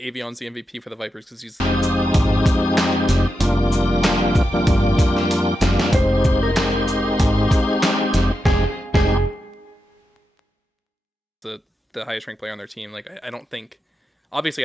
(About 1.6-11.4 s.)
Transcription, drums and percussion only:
1.83 shaker
2.14 kick, closed hi-hat
2.46 kick, closed hi-hat, shaker
2.78 snare, clap, closed hi-hat
3.09 snare, closed hi-hat, shaker
3.40 closed hi-hat
3.72 shaker
4.03 snare, clap, closed hi-hat
4.35 kick, shaker
4.67 kick, closed hi-hat
4.98 kick, closed hi-hat, shaker
5.17 snare
5.31 closed hi-hat
5.61 snare, closed hi-hat, shaker
5.80 snare
5.93 kick, closed hi-hat
6.24 kick, shaker
6.56 snare, clap, closed hi-hat
6.88 shaker
7.20 kick, closed hi-hat
7.51 kick, closed hi-hat, shaker
7.83 snare, clap, closed hi-hat
8.14 snare, closed hi-hat, shaker
8.45 kick, snare
8.94 kick, snare

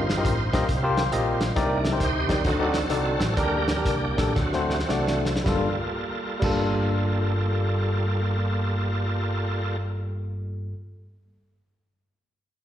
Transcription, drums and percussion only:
0.10 snare, closed hi-hat
0.25 kick, closed hi-hat
0.53 kick, snare, closed hi-hat
0.69 kick, closed hi-hat
0.97 snare, closed hi-hat
1.12 closed hi-hat
1.41 snare, closed hi-hat
1.56 kick, closed hi-hat
1.85 snare, closed hi-hat
2.00 kick, closed hi-hat
2.29 kick, snare, closed hi-hat
2.44 kick, closed hi-hat
2.74 snare, closed hi-hat
2.90 closed hi-hat
3.20 snare, closed hi-hat
3.37 kick, closed hi-hat
3.68 snare, closed hi-hat
3.85 kick, closed hi-hat
4.18 kick, snare, closed hi-hat
4.36 kick, snare
4.53 snare
4.70 snare
4.79 snare
4.89 snare
5.07 snare
5.25 snare
5.36 snare
5.46 kick, snare
6.42 kick, crash

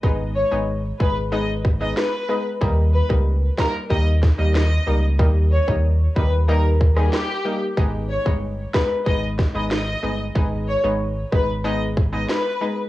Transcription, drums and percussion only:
0.03 kick
1.00 kick
1.65 kick
1.97 cross-stick, snare
2.61 kick
3.10 kick
3.58 kick, cross-stick, snare
3.90 kick
4.23 kick, snare
4.55 cross-stick, snare
5.19 kick
5.68 kick
6.16 kick
6.81 kick
6.97 cross-stick
7.13 cross-stick, snare
7.77 kick
8.26 kick
8.74 kick, cross-stick, snare
9.06 kick
9.39 kick, snare
9.71 cross-stick, snare
10.35 kick
11.32 kick
11.97 kick
12.29 cross-stick, snare

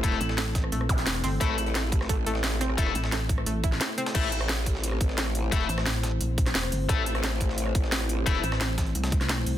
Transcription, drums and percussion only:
0.04 kick, closed hi-hat
0.12 cross-stick, snare
0.21 closed hi-hat
0.29 snare
0.38 snare, closed hi-hat
0.55 kick, snare, closed hi-hat
0.64 cross-stick
0.72 closed hi-hat
0.81 cross-stick
0.89 kick, closed hi-hat
0.98 snare, closed hi-hat
1.07 snare, closed hi-hat
1.15 cross-stick, closed hi-hat
1.24 snare, closed hi-hat, open hi-hat
1.41 kick, closed hi-hat
1.49 cross-stick
1.58 closed hi-hat
1.66 closed hi-hat
1.75 snare, closed hi-hat
1.92 kick, closed hi-hat
2.01 cross-stick, snare
2.09 kick, closed hi-hat
2.26 closed hi-hat
2.35 snare
2.44 snare, closed hi-hat
2.52 closed hi-hat
2.61 cross-stick, closed hi-hat
2.69 cross-stick
2.78 kick, closed hi-hat
2.86 cross-stick, snare
2.95 closed hi-hat
3.04 snare
3.12 snare, closed hi-hat
3.29 kick, closed hi-hat
3.38 cross-stick
3.46 closed hi-hat
3.64 kick, closed hi-hat
3.72 snare
3.81 snare, closed hi-hat
3.89 cross-stick
3.98 closed hi-hat
4.06 snare, closed hi-hat
4.15 kick, closed hi-hat, crash
4.32 closed hi-hat
4.41 cross-stick, closed hi-hat
4.49 snare, closed hi-hat
4.66 kick, closed hi-hat
4.75 snare
4.84 closed hi-hat
4.92 cross-stick
5.01 kick, closed hi-hat
5.09 snare
5.18 snare, closed hi-hat
5.26 cross-stick, closed hi-hat
5.35 closed hi-hat
5.52 kick, closed hi-hat
5.61 snare
5.69 closed hi-hat
5.78 cross-stick, snare
5.86 snare, closed hi-hat
6.03 snare, closed hi-hat
6.21 closed hi-hat
6.38 kick, closed hi-hat
6.46 cross-stick, snare, closed hi-hat
6.55 snare, closed hi-hat
6.63 cross-stick, closed hi-hat
6.72 closed hi-hat, open hi-hat
6.89 kick, closed hi-hat
7.06 closed hi-hat
7.15 cross-stick, closed hi-hat
7.23 snare, closed hi-hat
7.41 kick, closed hi-hat
7.49 snare
7.58 closed hi-hat
7.66 cross-stick
7.75 kick, closed hi-hat
7.84 snare
7.92 snare, closed hi-hat
8.01 cross-stick, closed hi-hat
8.09 closed hi-hat
8.26 kick, closed hi-hat
8.35 snare
8.44 closed hi-hat
8.52 cross-stick, snare
8.61 snare, closed hi-hat
8.78 kick, snare, closed hi-hat
8.86 closed hi-hat
8.95 closed hi-hat
9.04 snare, closed hi-hat
9.12 kick, closed hi-hat
9.21 cross-stick, snare, closed hi-hat
9.29 snare, closed hi-hat
9.38 cross-stick
9.46 closed hi-hat, open hi-hat

